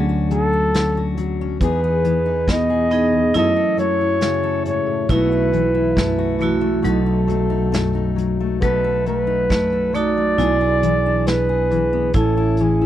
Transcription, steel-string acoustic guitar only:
0.00 0.73 D3 medium
0.00 0.30 C#4 medium
0.00 0.52 D4 medium
0.09 0.96 F#4 medium
0.31 1.16 F#3 medium
0.31 0.74 C#4 medium
0.53 1.57 D4 medium
0.75 1.56 D3 medium
0.75 1.40 C#4 medium
0.97 1.62 F#4 medium
1.17 1.56 F#3 medium
1.41 1.57 C#4 medium
1.61 3.11 E2 medium
1.61 2.04 B3 medium
1.61 2.25 D#4 medium
1.61 1.83 G#4 medium
1.84 2.69 G#4 medium
2.04 3.77 E3 medium
2.04 2.48 B3 medium
2.26 3.30 D#4 medium
2.48 3.36 B2 medium
2.48 3.31 B3 medium
2.70 3.30 G#4 medium
3.12 3.34 E2 medium
3.34 4.65 F#2 medium
3.34 3.78 A3 medium
3.34 4.00 E4 medium
3.34 3.56 A4 medium
3.57 4.43 A4 medium
3.77 5.13 F#3 medium
3.77 4.21 A3 medium
4.01 5.05 E4 medium
4.21 5.04 C#3 medium
4.21 5.10 A3 medium
4.43 5.11 A4 medium
4.66 4.86 G#2 medium
4.87 5.09 A2 medium
5.09 5.53 B2 medium
5.09 5.52 A3 medium
5.09 5.73 E4 medium
5.09 5.31 F#4 medium
5.32 6.17 F#4 medium
5.52 6.38 E3 medium
5.52 5.95 A3 soft
5.75 6.79 E4 medium
5.96 6.79 F#2 medium
5.96 6.60 A3 soft
6.19 8.62 F#4 medium
6.39 6.84 E3 medium
6.61 6.82 A3 medium
6.82 7.72 B2 medium
6.82 7.27 A3 medium
6.82 7.05 D#4 medium
7.06 7.49 D#4 medium
7.27 8.15 F#3 medium
7.27 7.71 A3 medium
7.50 7.94 D#4 medium
7.72 8.61 F#2 medium
7.72 8.39 A3 medium
7.95 8.61 D#4 medium
8.16 9.05 F#3 medium
8.40 8.61 A3 medium
8.61 9.50 B2 medium
8.61 9.05 A3 medium
8.61 9.26 D#4 medium
8.61 8.83 A4 medium
8.84 9.71 A4 medium
9.06 9.92 F#3 soft
9.06 9.48 A3 medium
9.27 10.33 D#4 medium
9.49 10.32 F#2 medium
9.49 10.16 A3 medium
9.73 10.33 A4 medium
9.93 10.32 F#3 medium
10.17 10.38 A3 medium
10.38 10.82 B2 medium
10.38 10.82 B3 medium
10.38 11.05 D4 medium
10.38 10.60 G#4 medium
10.61 11.48 G#4 medium
10.82 11.70 E3 medium
10.82 11.26 B3 medium
11.06 12.10 D4 medium
11.26 11.70 B2 medium
11.26 11.92 B3 medium
11.49 12.10 G#4 medium
11.71 12.58 E3 medium
11.93 12.09 B3 medium
12.15 12.86 A2 medium
12.15 12.59 C#4 medium
12.15 12.36 E4 medium
12.37 12.80 E4 medium
12.60 12.86 E3 medium
12.60 12.86 C#4 medium
12.81 12.86 E4 medium

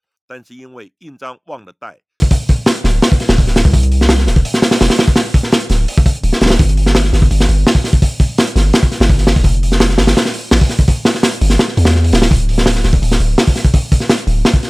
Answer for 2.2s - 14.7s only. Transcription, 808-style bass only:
2.84 3.00 D1 loud
3.29 3.63 D1 loud
3.65 4.29 C2 medium
4.27 4.43 D1 loud
4.81 4.89 E1 medium
5.70 5.86 D1 loud
6.24 6.32 D1 medium
6.41 6.58 D1 medium
6.59 7.12 G1 loud
7.13 7.29 G1 loud
7.31 7.47 G1 medium
7.49 7.65 G1 loud
8.56 8.72 G1 loud
9.00 9.35 G1 loud
9.36 10.00 F1 medium
9.98 10.15 G1 loud
10.52 10.60 A1 medium
11.42 11.58 G1 loud
11.77 12.12 E2 loud
12.13 12.29 D1 loud
12.31 12.83 D1 loud
12.84 13.00 D1 loud
13.02 13.18 D1 loud
13.20 13.36 D1 loud
14.27 14.43 D1 loud

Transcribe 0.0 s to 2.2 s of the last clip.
但是因为印章忘了带，